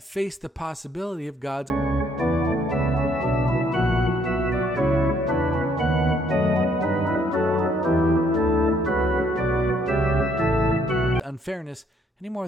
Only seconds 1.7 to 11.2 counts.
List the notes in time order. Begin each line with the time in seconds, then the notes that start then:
1.70 C#2 C#3 C#4 C#5
2.20 E2 E3 B3 D5
2.46 A3
2.71 C#2 C#3 B3 E5
2.98 C#4
3.22 B1 B2 D4
3.49 E4
3.74 A#1 A#2 F#4 F#5
4.26 B1 B2 E5
4.52 D5
4.77 C#2 C#3 E4 C#5
5.29 E2 E3 D4 B4
5.54 C#4
5.79 D#2 D#3 B3 F#5
6.31 F#2 F#3 A3 D#5
6.57 B3
6.82 G2 G3 D#4 B4
7.07 E4
7.33 F#2 F#3 F#4 A4
7.59 D#4
7.84 E2 E3 E4 G4
8.36 D2 D3 A4
8.87 C#2 C#3 F#4 B4
9.38 B1 B2 D5
9.88 C#2 C#3 G4 E5
10.39 A1 A2 A4
10.89 B1 B2 F#4 F#5
11.15 G5